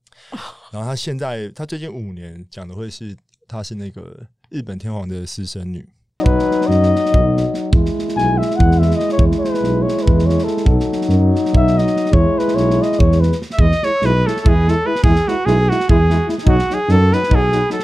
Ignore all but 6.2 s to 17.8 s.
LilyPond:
<<
  \new Staff \with { instrumentName = "Flugelhorn" } { \time 7/8 \key e \major \tempo 4 = 144 b'4 dis''2~ dis''8 | r4 gis''8 e''8 fis''8 e''8 dis''8 | cis''8 b'4 cis''8 b'8 cis''8 a'8~ | a'4 r4 e''8 dis''4 |
cis''8 b'8 cis''8 dis''8 cis''8 b'8 r8 | r2. r8 | r2. r8 | r2. r8 | }
  \new Staff \with { instrumentName = "Cornet" } { \time 7/8 \key e \major r2. r8 | r2. r8 | r2. r8 | r2. r8 |
r2. r16. e''32 | dis''8 cis''8 b'8 a'16. a'32 gis'8 a'8 b'8 | gis'8 fis'8 gis'8 fis'8 gis'4~ gis'32 r16. | fis'8 gis'8 a'8 b'8 gis'4 a'8 | }
  \new Staff \with { instrumentName = "Euphonium" } { \time 7/8 \key e \major dis'2. r8 | e'2.~ e'8~ | e'2.~ e'8 | dis'2.~ dis'8 |
e'2. r8 | e'8 e'8 e'8 e'8 e'8 e'8 e'8 | e'8 e'8 e'8 e'8 e'8 e'8 e'8 | dis'8 dis'8 dis'8 dis'8 dis'8 dis'8 dis'8 | }
  \new Staff \with { instrumentName = "Trombone" } { \clef bass \time 7/8 \key e \major fis2. r8 | gis2.~ gis8~ | gis2.~ gis8 | fis2.~ fis8 |
gis2. r8 | gis8 gis8 gis8 gis8 gis8 gis8 gis8 | gis8 gis8 gis8 gis8 gis8 gis8 gis8 | fis8 fis8 fis8 fis8 fis8 fis8 fis8 | }
  \new Staff \with { instrumentName = "Tuba" } { \clef bass \time 7/8 \key e \major b,,8 r8 fis,4 b,,4. | e,8 r8 b,,4 e,4. | e,8 r8 b,,4 e,4. | b,,8 r8 fis,4 b,,4. |
e,8 r8 b,,4 e,4. | e,8 r8 b,,4 e,4. | e,8 r8 b,,4 e,4. | b,,8 r8 fis,4 b,,4. | }
  \new DrumStaff \with { instrumentName = "Drums" } \drummode { \time 7/8 bd16 sn16 sn16 sn16 sn16 sn16 sn16 sn16 bd8 sn8 sn8 | bd16 sn16 sn16 sn16 sn8 sn16 sn16 bd16 sn16 sn16 sn16 sn16 sn16 | bd16 sn16 sn16 sn16 sn8 sn16 sn16 bd16 sn16 sn16 sn16 sn16 sn16 | bd16 sn16 sn16 sn16 sn8 sn16 sn16 bd16 sn16 sn16 sn16 sn16 sn16 |
bd8 sn16 sn16 sn16 sn16 sn16 sn16 bd16 sn16 sn16 sn16 sn16 sn16 | bd16 sn16 sn8 sn8 sn16 sn16 bd8 sn8. sn16 | bd16 sn16 sn8 sn8 sn16 sn16 bd8 sn8 sn16 sn16 | bd16 sn16 sn8 sn8 sn16 sn16 bd8 sn8 sn16 sn16 | }
>>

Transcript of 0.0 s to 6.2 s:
然后她现在，她最近五年讲的会是她是那个日本天皇的私生女，